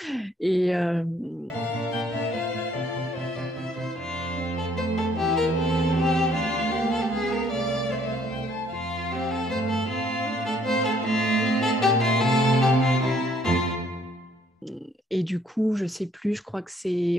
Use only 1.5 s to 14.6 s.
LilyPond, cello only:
\new Staff \with { instrumentName = "Cello" } { \clef bass \time 3/4 \key f \major \tempo 4 = 152 bes,8 bes,8 bes,8 bes,8 a,8 a,8 | c8 c8 c8 c8 c8 c8 | f,2. | e,2. |
d,2 des,4 | c,2 c,8 r8 | f,2 g,4 | a,2. |
a,2 bes,4 | c2 c8 r8 | f,8 r2 r8 | }